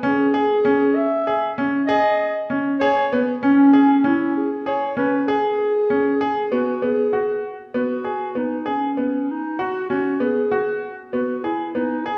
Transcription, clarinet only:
0.05 G#4
0.96 E5
1.87 D#5
2.80 C#5
3.43 C#4
4.06 E4
4.37 G#4
4.67 C#5
4.98 B4
5.27 G#4
6.52 F#4
6.83 G#4
7.76 F#4
8.38 D#4
8.68 C#4
9.31 D#4
9.60 F#4
9.90 F#4
10.21 G#4
11.12 F#4
11.44 E4
11.75 D#4
12.05 G#4

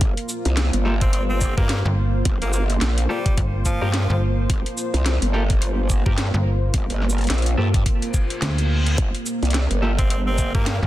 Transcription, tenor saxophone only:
1.01 C4
1.13 C4
1.29 C4
1.57 A#3
2.42 A#3
2.54 A#3
3.09 G3
3.65 F3
9.98 C4
10.10 C4
10.27 C4
10.54 A#3

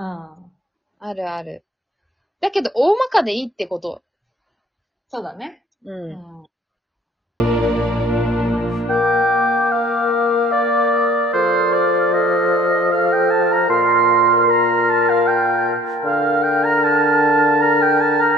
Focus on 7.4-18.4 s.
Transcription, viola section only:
Already playing: D4 F4
7.59 A#3 D4
8.03 D4 F4
8.46 A#3 D4

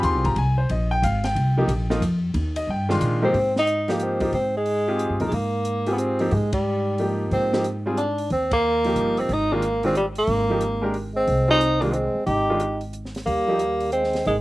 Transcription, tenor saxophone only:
3.24 C4
3.59 D#4
3.91 A#3
4.03 C4
4.34 C4
4.57 G#3
5.27 G#3
5.33 A#3
5.92 B3
5.99 C4
6.33 G#3
6.53 G3
7.32 C4
7.97 D4
8.32 C4
8.53 A#3
9.19 C4
9.33 D#4
9.52 A#3
9.85 C4
9.97 G3
10.18 A#3
11.16 C4
11.50 D#4
11.82 A#3
11.93 C4
12.26 G4
13.26 A#3
13.92 C4
14.27 G#3

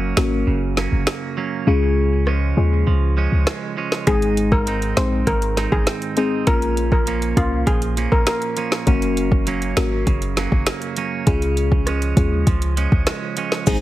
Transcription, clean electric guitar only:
Already playing: F#2 F#3 A#3 C#4
0.47 C#3
0.77 F#3 A#3 C#4
1.07 A#3
1.37 F#3 A#3 C#4
1.67 C#3 C#4
2.27 F3 G#3 C#4
2.87 F3
3.17 F3 G#3 C#4
3.47 G#3
3.77 F3 G#3 C#4
4.07 G#2 D#4
4.67 G#3 C4 D#4
5.27 D#3
5.57 G#3 C4 D#4
5.87 C4
6.17 G#3 C4 D#4
6.47 A#2 C#4
7.07 F3 A#3 C#4
7.67 F3
7.97 F3 A#3 C#4
8.27 A#3
8.57 F3 A#3 C#4
8.87 F#2 C#4
9.47 F#3 A#3 C#4
10.07 C#3
10.37 F#3 A#3 C#4
10.67 A#3
10.97 F#3 A#3 C#4
11.27 C#3 C#4
11.87 F3 G#3 C#4
12.47 F3
12.77 F3 G#3 C#4
13.07 G#3
13.37 F3 G#3 C#4
13.67 G#2 D#4

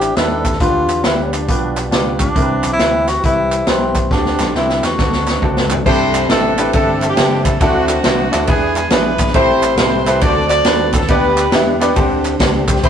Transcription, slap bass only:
Already playing: A1
0.17 D#2
0.60 D2
0.88 E2
1.04 D2
1.49 B1
1.92 C#2
2.36 C2
2.64 B1
2.79 D2
3.24 C2
3.68 B1
4.11 D2
4.40 B1
4.55 C2
4.84 E2
4.99 D2
5.42 C#2
5.86 C2
6.30 A1
6.74 G1
7.18 F#1
7.61 D2
8.05 C2
8.33 D2
8.48 E2
8.91 A#1
9.35 A1
9.78 C2
10.22 D2
10.66 D#2
11.09 D2
11.53 E2
11.97 D2
12.40 C#2
12.84 C2

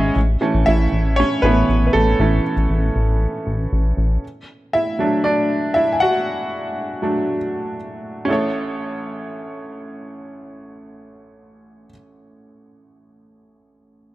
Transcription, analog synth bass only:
Already playing: G#1
0.16 A1
0.54 A1
0.67 A1
0.92 A1
1.43 A1
1.69 A1
1.94 A1
2.19 A1
2.57 A1
2.70 A1
2.96 A1
3.47 A1
3.73 A1
3.97 A1

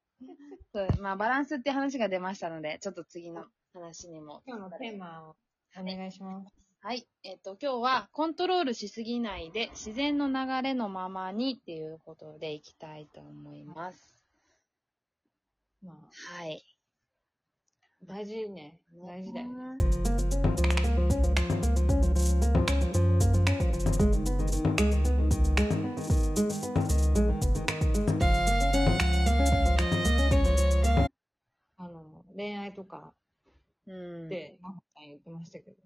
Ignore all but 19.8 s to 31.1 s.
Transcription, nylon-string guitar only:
19.80 F3
20.05 A#3
20.18 F3
20.31 C#4
20.45 F3
20.58 F3
20.84 A#3
20.97 F3
21.10 C#4
21.23 F3
21.36 F3
21.63 A#3
21.76 F3
21.89 C#4
22.02 F3
22.15 F3
22.42 A#3
22.55 F3
22.68 C#4
22.81 F3
22.94 F3
23.21 A#3
23.34 F3
23.47 C#4
23.60 F3
23.73 F3
23.99 G#3
24.13 D#3
24.26 B3
24.39 D#3
24.52 D#3
24.78 G#3
24.92 D#3
25.05 B3
25.18 D#3
25.31 D#3
25.57 G#3
25.70 D#3
25.84 B3
25.97 D#3
26.10 D#3
26.36 G#3
26.50 D#3
26.63 B3
26.76 D#3
26.89 D#3
27.15 G#3
27.28 D#3
27.42 B3
27.55 D#3
27.68 D#3
27.94 G#3
28.08 D#3
28.21 F3
28.47 A#3
28.60 C#4
28.74 C#4
28.87 F3
29.00 F3
29.26 A#3
29.39 C#4
29.52 C#4
29.66 F3
29.79 F3
30.05 A#3
30.18 C#4
30.31 C#4
30.45 F3
30.58 F3
30.84 A#3
30.97 C#4

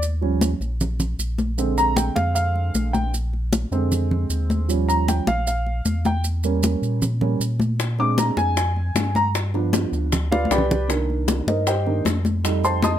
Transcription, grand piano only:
0.21 F3 G3 C#4
1.58 D3 G#3 C4
1.78 A#5
1.97 G5
2.16 F5
2.35 F5
2.93 G5
3.71 D3 G#3 C4
4.68 F3 G3 C#4
4.89 A#5
5.09 G5
5.28 F5
5.47 F5
6.06 G5
6.44 G3 A#3 C#4
7.21 G3 A#3 C#4
7.99 G#3 C4 D4 D6
8.19 A#5
8.38 G#5
8.58 G#5
9.16 A#5
9.54 F3 B3 D4
10.32 F4 B4 D5 F5
10.51 G4 B4 D5 G5
10.88 D#3 A#3 D4
11.48 D#4 A#4 C5 D#5
11.68 G4 C5 D#5 G5
11.86 D#3 A#3 D4
12.44 G3 A3 D#4
12.65 C5 G5 A5 C6
12.84 D#5 A5 C6 D#6

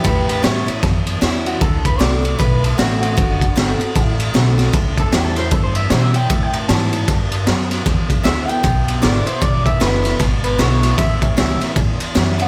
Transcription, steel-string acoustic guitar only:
0.04 A2
0.43 E3 G3 C#4 E4
0.66 C#4 E4
0.83 E2
1.21 E3 G3 C#4 E4
1.61 D3
1.99 D3 A3 C4 F#4
2.23 C4 F#4
2.39 A2
2.78 D3 A3 C4 F#4
3.17 D3
3.56 D3 A3 C4 F#4
3.80 C4 F#4
3.95 A2
4.34 D3 A3 C4 F#4
4.58 C4 F#4
4.73 A2
5.12 E3 G3 C#4 E4
5.37 C#4 E4
5.52 E2
5.91 E3 G3 C#4 E4
6.14 C#4 E4
6.30 A2
6.69 E3 G3 C#4 E4
6.93 C#4 E4
7.08 G2
7.47 F#2
7.86 E2
8.23 D3 G#3 B3 E4
8.48 B3 E4
8.63 B2
9.02 D3 G#3 B3 E4
9.26 B3 E4
9.41 E2
9.80 D3 G#3 B3 E4
10.04 B3 E4
10.19 B2
10.58 D3 G#3 B3 E4
10.83 B3 E4
10.98 A2
11.37 E3 G3 C#4 E4
11.61 C#4 E4
11.76 E2
12.15 E3 G3 C#4 E4
12.39 C#4 E4

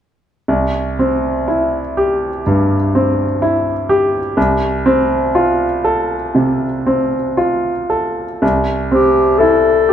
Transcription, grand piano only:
0.48 C2
0.99 C4
1.48 E4
1.97 G4
2.46 G2
2.95 C4
3.42 E4
3.89 G4
4.37 C2
4.86 C4
5.35 F4
5.84 A4
6.35 C3
6.87 C4
7.37 F4
7.90 A4
8.42 C2
8.92 C4
9.40 E4
9.89 G4

